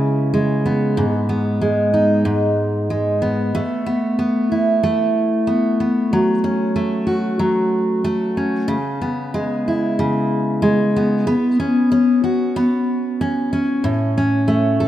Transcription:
steel-string acoustic guitar
Already playing: C#3 G#3 B3 E4
0.34 G#3
0.66 B3
0.97 G#2
1.29 B3
1.61 G#3
1.94 D#4
2.25 G#2
2.90 G#3
3.22 B3
3.55 A3
3.86 B3
4.19 B3
4.52 E4
4.83 A3
5.47 B3
5.80 B3
6.13 F#3
6.44 C#4
6.76 A3
7.07 F#4
7.39 F#3
8.04 A3
8.37 C#4
8.68 C#3
9.02 B3
9.34 G#3
9.68 E4
9.99 C#3
10.62 G#3
10.96 B3
11.27 B3
11.60 C#4
11.92 C#4
12.24 F#4
12.56 B3
13.21 C#4
13.53 C#4
13.84 A2
14.18 C#4
14.48 A3
14.80 A4

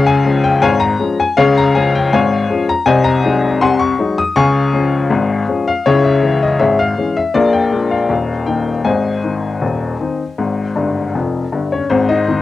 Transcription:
upright piano
Already playing: C#2 C#3
0.07 G#5
0.25 F3 G#3 C#4
0.44 G5
0.62 G#1 G#2 C#5 F5 G#5
0.80 A#5
0.99 F3 G#3 C#4
1.20 G#5
1.37 C#2 C#3 G#4 C#5 F5
1.58 A#5
1.75 F3 G#3 C#4 G#5
1.95 G5
2.13 G#1 G#2 C#5 F5 G#5
2.50 F3 G#3 C#4
2.69 A#5
2.86 C2 C3 C5 D#5 G#5
3.04 A#5
3.24 F#3 G#3 D#4
3.61 C2 C3 F#5 G#5 C6
3.79 C#6
3.99 F#3 G#3 D#4
4.18 D#6
4.36 C#2 C#3 F5 G#5 C#6
4.73 F3 G#3 C#4
5.10 G#1 G#2
5.48 F3 G#3 C#4
5.68 F5
5.86 C#2 C#3 E4 G#4 C#5
6.04 E5
6.22 E3 G#3 C#4
6.43 D#5
6.59 G#1 G#2 G#4 C#5 E5
6.79 F5
6.98 E3 G#3 C#4
7.17 E5
7.34 A#1 A#2 G#4 A#4 D5
7.53 G5
7.72 F3 G#3 D4
7.91 F5
8.09 D#1 D#2
8.47 D#3 A#3 D#4 G5
8.85 G#1 G#2 C5 D#5 G#5
9.24 D#3 C4 D#4
9.62 D#1 D#2
10.00 D#3 C4 D#4
10.38 G#1 G#2
10.76 G1 G2
11.15 F1 F2
11.52 G1 G2
11.72 C#4 C#5
11.90 G#1 G#2 C4 C5
12.09 D#4 D#5
12.28 D#3 C4 D#4

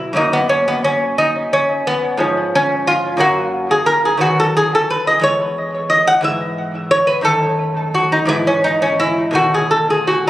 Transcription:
lute
Already playing: B2 F#3 D#4 E4
0.13 F#2 F#3 A#3 D#4
0.33 B3
0.49 C#4
0.68 B3
0.84 C#4
1.18 D#4
1.53 C#4
1.87 B3
2.17 G#2 F3 C#4
2.55 C#4
2.87 F4
3.17 F#2 F#3 A#3 F#4
3.71 G#4
3.86 A#4
4.05 G#4
4.17 D#3 F#3 B3 F#4
4.40 A4
4.57 G#4
4.75 A4
4.90 B4
5.07 D#5
5.20 E3 G#3 B3 C#5
5.90 D#5
6.07 F#5
6.21 G#2 E3 B3 E5
6.91 C#5
7.07 B4
7.21 F#2 D#3 A3 A4
7.94 F#4
8.12 D#4
8.25 G#2 E3 B3 E4
8.47 C#4
8.64 D#4
8.82 C#4
9.00 E4
9.31 B2 D#3 A3
9.35 F#4
9.54 G#4
9.71 A4
9.90 G#4
10.07 F#4

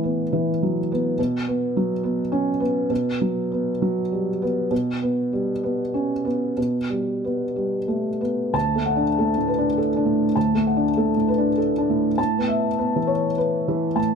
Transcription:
felt piano
Already playing: A2 E3 B3
0.03 B3
0.33 E3
0.63 F#3
0.92 B3
1.19 B2
1.47 B3
1.77 F#3
2.03 B3
2.32 C#4
2.60 B3
2.90 B2
3.21 F#3
3.51 B3
3.82 F#3
4.12 G3
4.42 B3
4.71 B2
5.02 B3
5.33 G3
5.63 B3
5.94 C#4
6.25 B3
6.57 B2
6.90 G3
7.24 B3
7.56 G3
7.88 A3
8.21 B3
8.53 D2 A5
8.75 A3
8.86 F#5
8.96 D4
9.18 A3 A4
9.37 A2
9.47 B4
9.58 D4
9.78 A4
9.96 D4
10.05 A2
10.36 D2 A5
10.54 A3
10.67 F#5
10.76 D4
10.97 A3 A4
11.16 A2
11.28 B4
11.38 D4
11.58 A4
11.78 D4
11.90 A2
12.18 A2 A5
12.38 B3
12.48 E5
12.78 B3 B4
12.96 E3
13.07 C#5
13.38 B4
13.68 E3
13.95 A2 A5

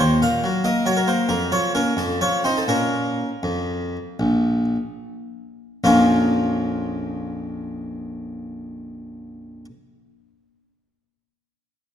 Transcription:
harpsichord
0.00 D#2 C5
0.22 A#2 F5
0.44 F#3
0.64 A#3 D#5
0.86 F#3 C#5
0.97 A#4
1.08 A#3 C5
1.29 F2 A#4
1.52 F3 C#5
1.75 A#3 C#4 A#4
1.97 F2 A4
2.21 F3 C#5
2.44 C4 D#4 C5
2.57 A4
2.68 A#2 A#3 C#4 A#4
3.43 F2
4.20 A#1
5.84 A#1 F2 F3 A#3 C#4 F4

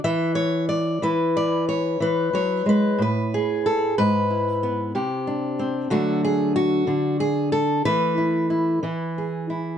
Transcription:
steel-string acoustic guitar
0.04 E3 E5
0.35 C#5
0.69 D5
1.02 E3 E4 B4
1.37 D5
1.69 C#5
2.00 E3 B4
2.33 F#3 C#5
2.66 G#3 B4
2.98 A2 B4
3.34 G#4
3.66 A4
3.98 G#2 B4
4.30 E4
4.63 B3
4.95 C3 G4
5.27 D4
5.59 C4
5.90 D3 F#3 A3 D4 F#4
6.25 G#4
6.56 F#4
6.87 D3 D4
7.20 G#4
7.52 A4
7.85 E3 A3 E4 B4
8.18 E4
8.50 E4
8.83 E3 E4
9.18 G#4
9.50 E4

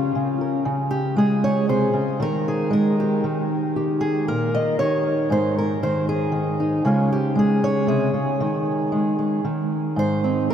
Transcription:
steel-string acoustic guitar
Already playing: C#3 C#4 F4
0.15 C#3
0.41 A#4
0.65 C#3
0.91 G4
1.16 G#3 G#4
1.44 C#5
1.69 C3 C5
1.93 C#3
2.20 D#3 A#4
2.48 G#4
2.71 G#3 A#4
3.00 G4
3.24 D#3
3.76 G4
4.01 G#4
4.28 A#2 A#4
4.55 D#5
4.79 D#3 C#5
5.30 G#2 C5
5.58 A#4
5.83 D#3 C5
6.09 G#4
6.32 D#3
6.60 D#4
6.85 C#3 G#3 C#4 F4 C#5
7.12 G4
7.35 G#3 G#4
7.64 C#5
7.87 C3 G#4
8.14 C#3
8.40 D#3
8.92 G#3
9.19 G#3
9.45 D#3
9.96 G#2 C5
10.24 C4 D#4

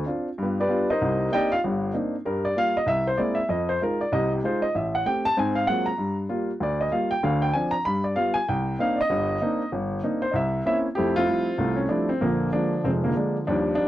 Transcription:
upright piano
0.06 C4 D4 F4
0.38 G2
0.42 B3 F4 G4 B4
0.60 D4 G4 B4 D5
0.68 G3 B3 F4
0.90 D#4 A#4 C5 D#5
1.01 C2 C3
1.31 A#3 C4 D4 D#4 G4 D5 D#5 G5
1.52 F4 F5
1.64 G1 G2
1.93 A#3 C4 D4 D#4
2.25 G2 G3 A#4
2.45 D5
2.56 G3 A#3 F4 F5
2.77 D#5
2.86 C2 E5
3.07 C5
3.18 G#3 A#3 C4 E4 D5
3.35 E5
3.49 F2 D#5
3.69 C5
3.82 G#3 D#4 F4 A#4
4.01 D5
4.12 C2 C3 D#5
4.33 G4
4.44 G#3 D#4 F4 C5
4.62 D#5
4.75 A1 E5
4.95 F#5
5.06 A3 C4 G4 G5
5.25 A5
5.37 G#2 C4 G#5
5.55 F5
5.67 F#3 G#3 A#3 C4 F4 F#5
5.86 A#5
5.98 G2
6.29 G3 A#3 F4
6.60 D2 D5
6.81 D#5
6.92 G3 A#3 F4 F5
7.11 G5
7.23 D2 D3 F5
7.42 G5
7.53 F3 C4 D4 G#5
7.71 A#5
7.85 G2 B5
8.04 D5
8.16 G3 B3 F4 F5
8.34 G#5
8.48 C2 G5
8.79 A#3 C4 D4 D#4 F5
9.01 D#5
9.10 G1 G2
9.42 A#3 C4 D4 D#4
9.72 G1
10.03 A#3 C4 D4 D#4
10.22 C5
10.31 C2 D#5
10.36 E5
10.65 A#3 C4 C#4 E4 E5
10.95 F2 A3 C4 E4 G4
11.16 A3 C4 F4
11.28 F3 G3 A3 E4
11.58 C2 A3 C4 F4
11.76 C#4
11.89 F3 G3 A3 D4 E4
12.09 C4
12.21 A#1 D3 F3 A#3
12.52 F3 G#3 A#3 D4
12.84 F1 F3 G#3 C4
13.04 D3 F3 A#3
13.16 G#3 A#3 D4
13.47 D#2 F3 G3 D4
13.75 G3 D4 D#4 F4

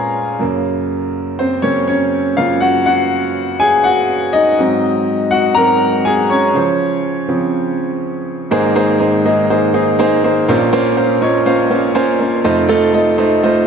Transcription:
upright piano
Already playing: A#2 G#3 C#4 F4 G#4 A#4 F5 G#5 A#5
0.39 F#2 C#3 A#3
1.39 C4 C5
1.62 F#2 C#3 A#3 C#4 C#5
1.88 C#4 C#5
2.37 F#2 C#3 A#3 F4 F5
2.61 F#4 F#5
2.86 F#4 F#5
3.60 G#4 G#5
3.84 F#4 F#5
4.33 D#4 D#5
4.59 G#2 F#3 C4
5.31 F#4 F#5
5.55 G#2 F#3 C4 A#4 A#5
6.05 G#4 G#5
6.30 C#4 C#5
6.54 C#3 F3 C5
7.28 C#3 F3 C4
8.51 G#1 G#2 A#3 D#4 G#4 C5
8.75 A#3 D#4 G#4 C5
9.00 A#3 D#4 G#4 C5
9.25 A#3 D#4 G#4 D#5
9.50 A#3 D#4 G#4 C5
9.74 A#3 D#4 G#4 C5
9.99 A#3 D#4 G#4 C5
10.24 A#3 D#4 G#4 C5
10.48 A#1 A#2 A#3 C#4 F4 C5
10.73 A#3 C#4 F4 C5
10.97 A#3 C#4 F4 C5
11.21 A#3 C#4 F4 C#5 D#5
11.46 A#3 C#4 F4 C5 F5
11.70 A#3 C#4 F4 C5
11.95 A#3 C#4 F4 C5 G#5
12.19 A#3 C#4 F4 C5
12.44 F1 F2 A3 D#4 F4 C5
12.69 A3 D#4 F4 A4
12.93 A3 D#4 F4 D#5
13.18 A3 D#4 F4 C5
13.43 A3 D#4 F4 C5

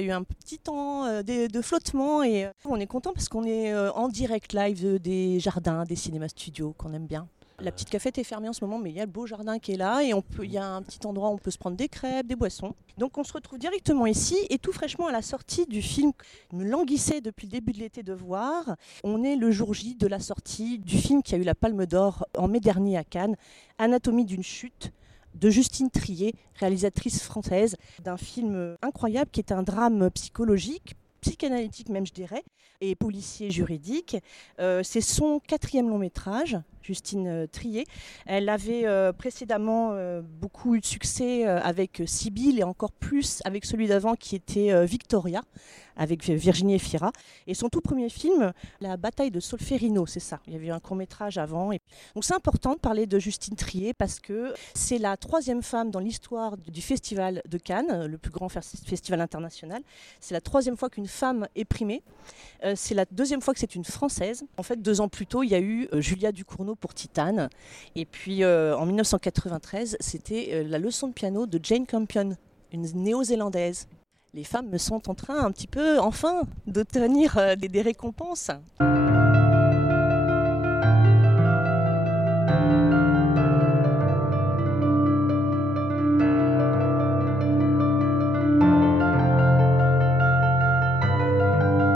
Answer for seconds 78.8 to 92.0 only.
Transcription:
harp
Already playing: D2 E4 F4 E5 F5
78.95 E5
79.07 A2
79.14 F5
79.34 E5
79.52 F4
79.72 E5
79.90 F4
80.10 E5
80.28 F4
80.45 E5
80.64 F4
80.82 A2 G5
81.04 G4
81.23 E5
81.38 E3
81.45 F5
81.65 E5
81.86 G4
82.06 E5
82.27 G4
82.48 D2 G5
82.70 G4
82.91 F5
83.14 G5
83.36 C2 E5
83.60 E4
83.84 D5
84.00 G2
84.08 E5
84.32 D5
84.58 E4
84.66 D4
84.82 D5
85.06 E4
85.29 D5
85.52 E4
85.76 D5
85.90 D4
85.98 E4
86.19 C2 E5
86.39 E4
86.59 D5
86.73 G2
86.80 E5
87.00 D5
87.21 E4
87.27 D4
87.41 D5
87.60 E4
87.80 D5
88.01 E4
88.20 D5
88.34 D4
88.41 E4
88.61 F2 A5
88.82 A4
89.00 F5
89.13 C3
89.19 G5
89.39 F5
89.59 A4
89.79 F5
90.00 A4
90.20 F5
90.42 A4
90.60 F5
90.82 A4
91.01 G2 B5
91.19 B4
91.39 F5
91.53 D3
91.60 G5
91.79 F5

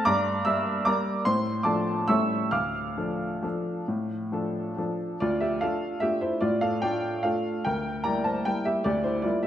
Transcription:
upright piano
0.05 G2 D5 A#5 D6
0.45 G3 A#3 A#4 E5 E6
0.85 G3 A#3 A#4 D5 A#5 D6
1.25 A2 C5 C6
1.63 F3 D4 A4 D5 A5 D6
2.08 A2 G3 C#4 A4 E5 C#6 E6
2.51 D2 F5 D6 F6
2.97 F3 D4 A4
3.43 F3 D4 A4
3.88 A2
4.32 F3 D4 A4
4.77 F3 D4 A4
5.20 D2 F4 D5
5.40 G4 E5
5.61 A3 D4 F4 A4 F5
6.00 A3 D4 F4 G4 E5
6.21 E4 C5
6.41 A2 F4 D5
6.61 A4 F5
6.82 A3 D4 F4 D5 G5
7.23 A3 D4 F4 A4 F5
7.65 D2 A#4 G5
8.04 G3 A#3 E4 D5 A#5
8.24 C5 A5
8.45 G3 A#3 E4 A#4 G5
8.65 G4 E5
8.84 D2 G4 D5
9.04 E4 C5
9.22 G3 A#3 E4 F4 D5
9.43 E5

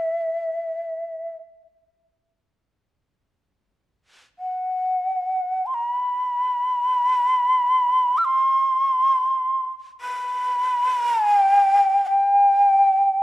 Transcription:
shakuhachi
Already playing: E5
4.39 F#5
5.66 C6
5.74 A#5
5.89 B5
8.18 E6
8.25 C6
10.01 B5
11.00 A#5
11.13 A5
11.25 G#5
11.38 G5
12.07 G5

